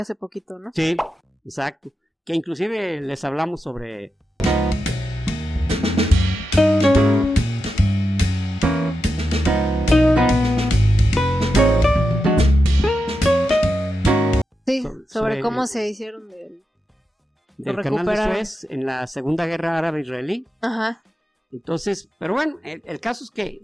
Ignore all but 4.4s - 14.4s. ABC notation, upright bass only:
X:1
M:4/4
L:1/8
Q:"Swing" 1/4=144
K:Dbmix
V:1 name="Upright bass" clef=bass
D,,2 C,,2 E,,2 F,,2 | G,, z =G,,2 A,, z B,, z | =G,,2 _G,,2 =E,,2 _E,,2 | D,,2 C,,2 B,,,2 A,,,2 |
F,,,2 =A,,,2 B,,, z ^C,,2 | E,,2 F,, z G,,2 A,,2 |]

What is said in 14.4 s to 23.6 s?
Sí, So- sobre, sobre- cómo se hicieron del... del canal de. Suez en la Segunda Guerra Árabe-Israelí. Ajá. Entonces, pero bueno, el, el caso es que